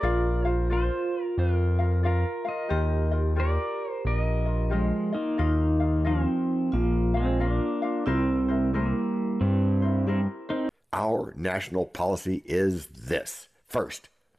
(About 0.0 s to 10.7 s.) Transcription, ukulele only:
X:1
M:4/4
L:1/8
Q:"Swing" 1/4=90
K:Eb
V:1 name="Ukulele"
[FBdf] [FBf] [FBdf]3 [FBf] [FBdf] [FBf] | [FGBe] [FBe] [FGB]3 [FBe] [FGBe] [FBe] | [FBef] [FBf] [FBef]3 [FBf] [FBf] [FBf] | [=EGBc] [EBc] [EGBc]3 [EBc] [EGBc] [Bc] |]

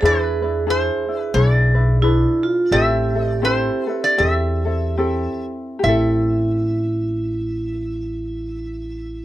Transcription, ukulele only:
X:1
M:4/4
L:1/8
Q:"Swing" 1/4=78
K:Am
V:1 name="Ukulele"
[DE^GB] [DEB] [DEG] [DE] [DEGB] [DEB] [DGB]2 | [CEGA] [CEA] [CEGA] [CEA] [CEGA] [CEA] [CEGA]2 | [CEGA]8 |]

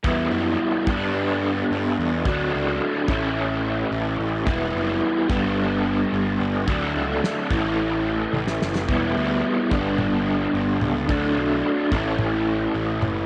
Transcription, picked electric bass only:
X:1
M:4/4
L:1/8
Q:1/4=109
K:Glyd
V:1 name="Picked electric bass" clef=bass
E,, F,, z G,,3 G,, E,, | D,, C,, z A,,,3 A,,, A,,, | E,,, F,,, z G,,,3 G,,, G,,, | D,, C,, z A,,,3 A,,, F,,, |
E,,, D,, z G,,,3 G,,, C,, | D,, B,,, z A,,,3 A,,, F,,, |]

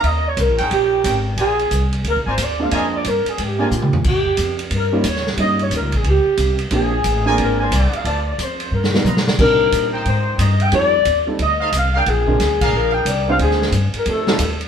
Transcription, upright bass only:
X:1
M:4/4
L:1/8
Q:"Swing" 1/4=180
K:Bbmix
V:1 name="Upright bass" clef=bass
E,,2 (3C,, B,,, G,,, B,,,2 A,,,2 | B,,,2 C,,2 (3D,, B,,, A,,, E,,2 | F,,2 G,, z A,,2 B,,2 | E,, z F,,2 G,,2 E,,2 |
G,,2 (3E,, _D,, B,,, D,, z C,,2 | B,,,2 =A,,,2 _A,,,2 C,, z | D,,2 F,,2 G,,2 =B,,2 | C,2 B,,2 A,,2 G,,2 |
F,,2 E,,2 D,,2 C,,2 | B,,,2 D,,2 B,,,2 C,,2 | D,,2 G,, z F,,2 E,,2 |]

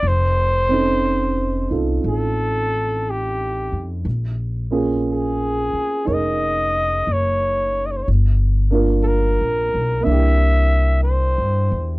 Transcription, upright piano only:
X:1
M:4/4
L:1/8
Q:"Swing" 1/4=60
K:Bblyd
V:1 name="Upright piano"
z [C_D_EA]2 [EFA]4- [EFA] | z [B,_DF_A]3 [_EAB]4 | z [B,DFB]3 [B,DEG]4 |]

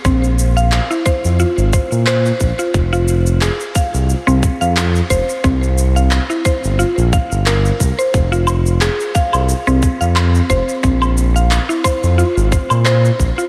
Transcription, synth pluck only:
X:1
M:4/4
L:1/16
Q:"Swing 16ths" 1/4=89
K:Fm
V:1 name="Synth pluck"
C z2 f z =E c z F z c z c3 F | z F z2 A2 f3 C z f z2 c z | C z2 f z =E c z F z f z B z2 c | z F z2 A2 f3 C z f z2 c z |
C z2 f z =E c z F z c z c3 F |]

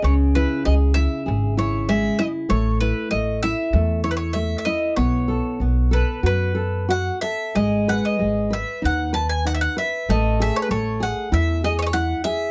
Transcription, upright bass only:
X:1
M:4/4
L:1/8
Q:1/4=96
K:Alyd
V:1 name="Upright bass" clef=bass
C,,2 C,,2 G,,,4 | A,,,2 A,,,2 E,,4 | B,,,2 B,,,2 F,,4 | G,,,2 G,,,2 D,,4 |
A,,,2 A,,,2 E,,4 |]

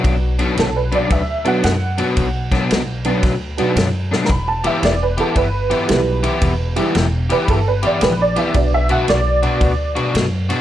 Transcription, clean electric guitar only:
X:1
M:4/4
L:1/8
Q:"Swing" 1/4=113
K:Bm
V:1 name="Clean electric guitar"
[B,,F,B,D] [B,,F,B,D] z [B,,F,B,D] z [B,,F,B,D] z [B,,F,B,D] | z [B,,F,B,D] z [B,,F,B,D] z [B,,F,B,D] z [B,,F,B,D] | z [E,B,EG] z [E,B,EG] z [E,B,EG] z [E,B,EG] | z [E,B,EG] z [E,B,EG] z [E,B,EG] z [E,B,EG] |
z [B,,B,DF] z [B,,B,DF] z [B,,B,DF] z [B,,B,DF] |]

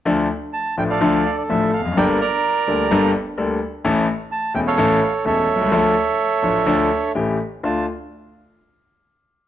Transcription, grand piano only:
X:1
M:4/4
L:1/16
Q:1/4=127
K:Dm
V:1 name="Grand piano" clef=bass
[D,,D,F,A,DA]2 z4 [A,,,A,,F,A,DA]2 [D,,D,F,A,DA]2 z2 [A,,,A,,F,A,DA]2 z/2 E,,/2 F,,/2 ^F,,/2 | [G,,,G,,G,B,DA]2 z4 [D,,D,G,B,DA]2 [G,,,G,,G,B,DA]2 z2 [D,,D,G,B,DA]2 z2 | [A,,,A,,E,A,^CA]2 z4 [E,,,E,,E,A,CA]2 [A,,,A,,E,A,CA]2 z2 [E,,,E,,E,A,CA]2 z/2 =B,,,/2 =C,,/2 ^C,,/2 | [D,,D,F,A,DA]2 z4 [A,,,A,,F,A,DA]2 [D,,D,F,A,DA]2 z2 [A,,,A,,E,A,^CG]2 z2 |
[D,,A,DF]2 z12 z2 |]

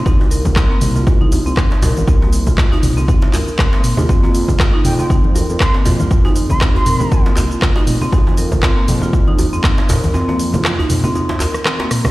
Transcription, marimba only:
X:1
M:4/4
L:1/16
Q:"Swing 16ths" 1/4=119
K:Fdor
V:1 name="Marimba"
E z B z C B, z F z E z C E z B z | C B, z F z E z C E z B z C B, z F | C B, z F z E z C E z B z C B, z F | z E z C E z B z C B, z F z E z C |
E z B z C B, z F z E z C E z B z | C B, z F z E z C E z B z C B, z F |]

